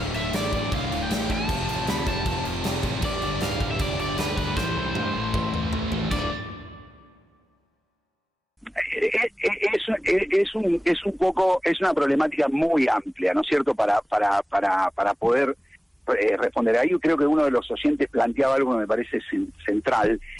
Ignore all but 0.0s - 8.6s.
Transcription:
Already playing: D1 D2 A2 D3
0.14 D1 D2 A2 D3 E5, crash
0.32 A1 D2 A2 D3 D5, snare, crash
0.53 A1 D2 A2 D3, kick, crash
0.71 C2 D2 A2 D3 F5, kick, crash
0.91 D1 D2 A2 D3, crash
1.03 G5
1.10 A1 D2 A2 D3, snare, crash
1.28 A1 D2 A2 D3, kick, crash
1.32 A5
1.49 F1 F2 C3 F3, kick, crash
1.68 A1 F2 C3 F3, crash
1.87 D2 F2 C3 F3 B5, snare, crash
2.06 F1 F2 C3 F3 A5, kick, crash
2.25 F1 F2 C3 F3, kick, crash
2.44 F1 F2 C3 F3, crash
2.63 F1 F2 C3 F3, snare, crash
2.83 A1 F2 C3 F3, kick, crash
3.01 G1 G2 D3 G3 D5, kick, crash
3.21 G1 G2 D3 G3, crash
3.41 D1 G2 D3 G3 F5, snare, crash
3.60 D1 G2 D3 G3, kick, crash
3.71 E5
3.79 F1 G2 D3 G3 D5, kick, crash
3.99 G1 G2 D3 G3 D5, crash
4.18 D2 G2 D3 G3 B4, snare, crash
4.37 D2 G2 D3 G3 B4, kick, crash
4.57 A1 A2 E3 A3 C5, kick, snare
4.76 C2 A2 E3 A3
4.95 G2 A2 E3 A3, high tom
5.15 A1 A2 E3 A3
5.33 A1 A2 E3 A3, kick, mid tom
5.53 A1 A2 E3 A3, mid tom
5.72 A1 A2 E3 A3, floor tom
5.91 A1 A2 E3 A3, floor tom
6.11 D1 D2 A2 D3 D5, kick, crash

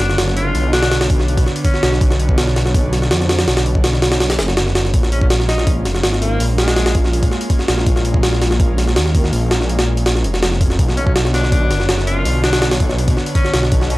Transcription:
Already playing: D3 B3 D4 C#5
0.00 F#1, snare, open hi-hat
0.09 snare
0.18 F#1, snare, open hi-hat
0.28 snare
0.37 F4, open hi-hat
0.55 B1, open hi-hat
0.73 D4, snare, open hi-hat
0.83 snare, open hi-hat
0.91 snare, open hi-hat
1.01 snare, open hi-hat
1.10 kick, open hi-hat
1.19 snare
1.28 open hi-hat
1.37 kick, open hi-hat
1.46 snare
1.56 open hi-hat
1.64 C#4, kick, open hi-hat
1.74 snare
1.83 B1, snare, open hi-hat
1.92 snare
2.01 B1, kick, open hi-hat
2.11 snare
2.20 open hi-hat
2.29 kick
2.38 snare, open hi-hat
2.47 snare
2.56 snare, open hi-hat
2.66 snare
2.74 kick, open hi-hat
2.93 snare, open hi-hat
3.02 snare
3.11 F2, snare, open hi-hat
3.21 snare
3.29 snare, open hi-hat
3.39 snare, open hi-hat
3.48 B1, snare, open hi-hat
3.57 snare, open hi-hat
3.66 open hi-hat
3.75 kick
3.84 snare, open hi-hat
3.93 snare
4.02 snare, open hi-hat
4.12 snare, open hi-hat
4.20 snare, open hi-hat
4.30 snare, open hi-hat
4.39 F#1, snare, open hi-hat
4.48 snare
4.57 snare, open hi-hat
4.67 snare
4.75 snare, open hi-hat
4.85 snare
4.93 A#1 G#3 A#3 C#4 F4, kick, open hi-hat
5.03 snare
5.12 C#4, open hi-hat
5.21 C#4, kick
5.30 snare, open hi-hat
5.40 snare
5.49 D#4, snare, open hi-hat
5.58 snare
5.67 kick, open hi-hat
5.85 F1, snare, open hi-hat
5.95 snare
6.03 G#1, snare, open hi-hat
6.13 snare
6.22 A#3, open hi-hat
6.40 A#1, open hi-hat
6.58 G#3, snare, open hi-hat
6.68 snare, open hi-hat
6.76 snare, open hi-hat
6.86 snare, open hi-hat
6.95 kick, open hi-hat
7.04 snare
7.13 open hi-hat
7.23 kick, open hi-hat
7.32 snare
7.41 open hi-hat
7.50 kick, open hi-hat
7.59 snare
7.68 A#1, snare, open hi-hat
7.78 snare
7.86 A#1, kick, open hi-hat
7.96 snare
8.05 open hi-hat
8.14 kick
8.23 snare, open hi-hat
8.33 snare
8.41 snare, open hi-hat
8.51 snare
8.60 kick, open hi-hat
8.78 snare, open hi-hat
8.88 snare
8.96 D#2, snare, open hi-hat
9.06 snare
9.15 kick, open hi-hat
9.24 snare
9.33 A#1, open hi-hat
9.51 snare, open hi-hat
9.61 snare
9.69 open hi-hat
9.79 snare, open hi-hat
9.97 open hi-hat
10.06 snare, open hi-hat
10.15 snare
10.24 F1, open hi-hat
10.34 snare
10.43 snare, open hi-hat
10.52 snare
10.61 kick, open hi-hat
10.70 snare
10.79 B1 D3 B3 D4 C#5, kick, open hi-hat
10.89 snare
10.97 C#4, open hi-hat
11.06 C#4, kick
11.16 snare, open hi-hat
11.25 snare
11.34 D4, snare, open hi-hat
11.43 snare
11.52 D4, kick, open hi-hat
11.70 F#1, snare, open hi-hat
11.80 snare
11.89 F#1, snare, open hi-hat
11.98 snare
12.07 F4, open hi-hat
12.25 B1, open hi-hat
12.44 D4, snare, open hi-hat
12.53 snare, open hi-hat
12.62 snare, open hi-hat
12.71 snare, open hi-hat
12.80 kick, open hi-hat
12.90 snare
12.98 open hi-hat
13.08 kick, open hi-hat
13.17 snare
13.26 open hi-hat
13.35 C#4, kick, open hi-hat
13.45 snare
13.53 B1, snare, open hi-hat
13.63 snare
13.72 B1, kick, open hi-hat
13.81 snare
13.90 open hi-hat

